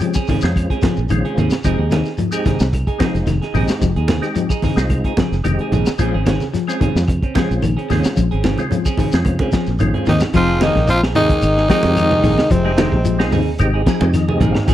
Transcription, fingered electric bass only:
0.43 F2
0.98 A#1
1.11 A#1
1.38 D#2
1.51 muted fingered electric bass stroke
1.65 F1
1.78 D#2
2.60 C2
3.15 F1
3.27 F1
3.54 A#1
3.82 F1
3.96 D#2
4.77 C2
5.32 F1
5.45 F1
5.72 A#1
5.88 muted fingered electric bass stroke
5.99 A#1
6.15 G#1
6.95 F2
7.51 A#1
7.64 A#1
7.91 D#2
8.05 muted fingered electric bass stroke
8.17 A#1
8.33 G#1
9.13 F2
9.68 A#1
9.81 A#1
10.08 D#2
10.23 muted fingered electric bass stroke
10.34 F1
10.76 A#1
11.17 D#2
11.43 G#1
11.84 F2
12.24 A#1
12.51 F1
12.92 A#1
13.33 D#2
13.60 G#1
14.01 F2
14.40 A#1
14.68 A#1

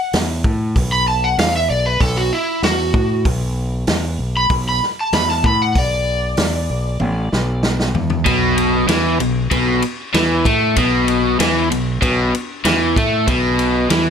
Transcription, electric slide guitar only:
Already playing: F#5
0.92 B5
1.08 A5
1.24 F#5
1.39 F5
1.56 E5
1.70 D5
1.86 B4
2.02 A4
2.17 F#4
2.33 E4
2.64 F#4
4.37 B5
4.69 B5
5.01 A5
5.14 B5
5.30 A5
5.46 B5
5.62 F#5
5.79 D5

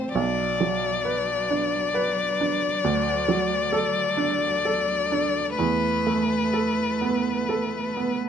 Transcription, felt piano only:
Already playing: A1 C4 C5
0.15 B1
0.60 F#3
1.05 B4
1.50 D4
1.94 B4
2.41 D4
2.84 D2
3.28 F#3
3.72 A4
4.17 D4
4.65 A4
5.12 D4
5.59 E2
6.07 A3
6.53 A4
7.01 B3
7.49 A4
7.97 B3

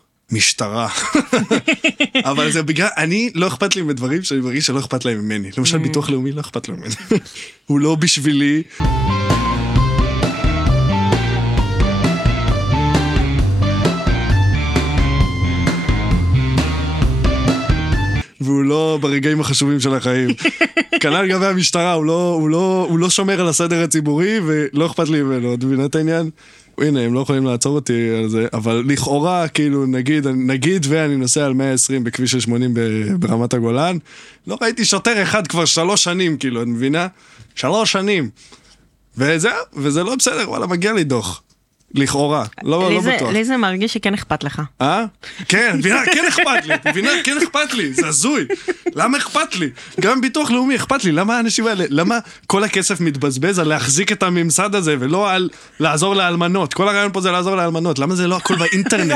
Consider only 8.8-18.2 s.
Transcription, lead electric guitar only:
Already playing: A4
9.10 C5
9.78 C5
10.01 D5
10.24 E5
10.69 D5
10.92 A4
11.14 G4
11.59 A#4
11.82 D5
12.05 E5
12.52 D5
12.73 A4
12.96 G4
13.63 D5
13.85 E5
14.08 G5
14.32 A5
14.55 D6
14.99 C6
17.26 D5
17.48 E5
17.71 G5
17.94 A5
18.16 D6

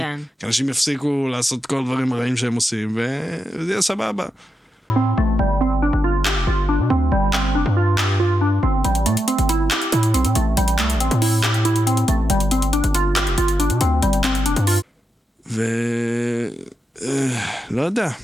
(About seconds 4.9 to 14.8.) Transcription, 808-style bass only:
Already playing: A2
5.18 A1
5.39 G1
5.93 G1
6.36 F1
6.47 G1
6.79 B2
6.90 D2
7.12 G1
7.55 F1
7.66 G2
8.63 G1
8.84 A1
9.06 A2
9.38 G1
9.92 A2
10.14 B1
10.25 A2
10.36 A1
10.57 A1
10.79 C2
10.95 A1
11.11 A2
12.08 A1
12.30 G1
12.84 G1
13.27 F1
13.38 G1
13.70 B2
13.81 D2
14.02 G1
14.46 F1
14.56 G2

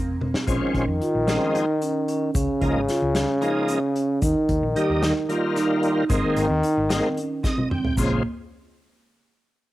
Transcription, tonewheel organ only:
0.47 F3 G#3 C4 C#4
1.27 F3 G#3 C4 D#4
2.61 F3 G#3 A#3 D#4
3.41 F3 G#3 A#3 D#4
4.76 D#3 G3 A#3 D#4
5.29 D#3 G3 A#3 F4
6.09 D#3 G#3 A#3 C4
6.90 D#3 G#3 A#3 C4
7.44 D#5
7.71 G5
7.99 C#3 F3 G#3 C4

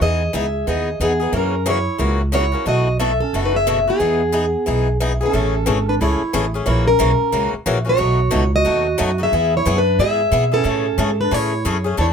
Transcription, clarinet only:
0.02 G#4
0.34 G#4
0.68 G#4
1.04 B3
1.35 C#4
1.69 E4
2.36 E4
2.67 F#4
3.00 A4
3.22 C#4
3.44 D#4
3.54 G#4
3.89 B3
5.23 C#4
5.88 D4
6.01 E4
6.68 E4
6.89 C#4
7.89 F#4
8.56 F#4
9.22 G#4
9.56 E4
9.76 D4
10.01 G#4
10.56 C#4
11.22 D4
11.35 E4
12.01 E4

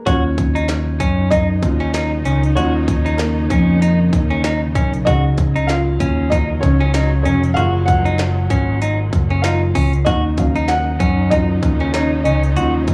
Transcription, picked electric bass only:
0.07 D#2
1.00 F#2
1.62 D#2
2.25 C#2
2.57 D#2
3.50 F2
4.13 D#2
4.75 B1
5.07 C#2
6.00 D#2
6.63 C#2
7.25 F1
7.57 F#1
8.50 G#1
9.13 F#1
9.75 C#2
10.07 D#2
11.00 F#2
11.63 D#2
12.25 C#2
12.56 D#2

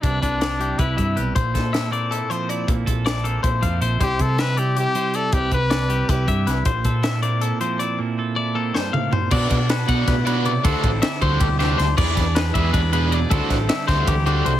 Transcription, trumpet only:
0.02 D4
0.22 D4
0.79 E4
4.03 G4
4.22 A4
4.40 B4
4.59 G4
4.79 G4
5.16 A4
5.33 G4
5.53 B4
6.10 G4

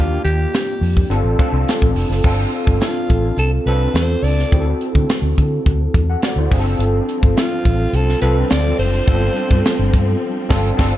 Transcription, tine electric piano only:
Already playing: A#3 D4 F4 G4
1.10 C4 D4 F4 A4
1.39 C4 D4 F4 A4
2.24 C4 D4 F4 A4
3.67 C4 D4 F4 A4
4.52 C4 E4 F#4 G#4
4.60 A4
6.10 A4 F#5
6.24 F#4 D5
6.38 E4 C5
6.51 C4 D4 F4 G#4
6.59 A4
8.21 C4 D4 F4 A4
9.07 B3 D4 F4 A4
9.13 C4
10.49 C4 D4 F4 A4
10.77 C4 D4 F4 A4

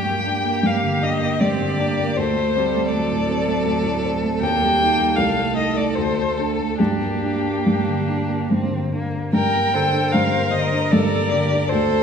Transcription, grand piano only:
Already playing: G2
0.06 A#3
0.26 D4
0.45 A#3
0.63 G2
0.83 D3
1.01 D4
1.20 A#3
1.41 G2
1.61 D3
1.79 D4
1.99 A#3
2.18 D2
2.36 A3
2.56 C4
2.76 A3
2.93 D2
3.12 A2
3.29 C4
3.47 A3
3.65 D2
3.84 A2
4.05 C4
4.24 A3
4.41 D#2
4.62 G3
4.82 D#4
4.99 G3
5.18 C2
5.37 A3
5.57 D#4
5.77 A3
5.98 D2
6.18 A3
6.39 D4
6.60 A3
6.80 G2
7.01 A#3
7.24 D4
7.46 A#3
7.66 G2
7.87 D3
8.09 D4
8.29 A#3
8.51 G2
8.71 D3
8.93 D4
9.15 A#3
9.33 G2
9.54 A#3
9.75 D3
9.93 D4
10.14 G2
10.34 A#3
10.52 D3
10.73 D4
10.93 G2
11.14 A#3
11.33 D3
11.53 D4
11.72 D2
11.89 A3

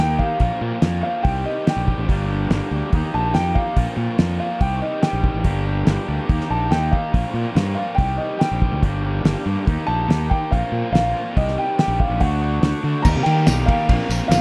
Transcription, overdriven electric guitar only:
Already playing: D#3
0.00 A#3 D#4 G4
0.39 A#2 F3 A#3 C4 F4
0.61 A#3 C4 F4
0.81 A#2 F3 A#3 C4 F4
1.02 A#3 C4 F4
1.23 C3 D#3 G3 C4 G4
1.45 G3 C4 G4
1.65 D#3 G3 C4 G4
2.09 G2 D3 G3 A#3 D4 G4
2.30 G3 A#3 D4 G4
2.51 G2 D3 G3 A#3 D4 G4
2.73 G3 A#3 D4 G4
2.93 D#3 A#3 D#4 G4
3.14 A#3 D#4 G4
3.34 D#3 A#3 D#4 G4
3.76 A#2 F3 A#3 C4 F4
3.97 A#3 C4 F4
4.18 A#2 F3 A#3 C4 F4
4.39 A#3 C4 F4
4.60 C3 D#3 G3 C4 G4
4.81 G3 C4 G4
5.02 D#3 G3 C4 G4
5.43 G2 D3 G3 A#3 D4 G4
5.66 G3 A#3 D4 G4
5.85 G2 D3 G3 A#3 D4 G4
6.07 G3 A#3 D4 G4
6.27 D#3 A#3 D#4 G4
6.49 A#3 D#4 G4
6.70 D#3 A#3 D#4 G4
7.12 A#2 F3 A#3 C4 F4
7.34 A#3 C4 F4
7.55 A#2 F3 A#3 C4 F4
7.76 A#3 C4 F4
7.98 C3 D#3 G3 C4 G4
8.19 G3 C4 G4
8.39 D#3 G3 C4 G4
8.82 G2 D3 G3 A#3 D4 G4
9.02 G3 A#3 D4 G4
9.24 G2 D3 G3 A#3 D4 G4
9.46 G3 A#3 D4 G4
9.67 D#3 A#3 D#4 G4
9.88 A#3 D#4 G4
10.08 D#3 A#3 D#4 G4
10.51 A#2 F3 A#3 C4 F4
10.72 A#3 C4 F4
10.92 A#2 F3 A#3 C4 F4
11.15 A#3 C4 F4
11.36 C3 D#3 G3 C4 G4
11.57 G3 C4 G4
11.78 D#3 G3 C4 G4
12.21 D3 A3 D4 F#4
12.41 A3 D4 F#4
12.63 D3 A3 D4 F#4
12.84 A3 D4 F#4
13.05 D#3 G3 A#3 G4 A#4
13.27 D#3 G3 A#3 G4 A#4
13.47 D#3 G3 A#3 G4 A#4
13.67 D#3 G3 A#3 G4 A#4
13.89 A#3 C4 F4 A#4
14.10 A#3 C4 F4 A#4
14.30 A#3 C4 F4 A#4

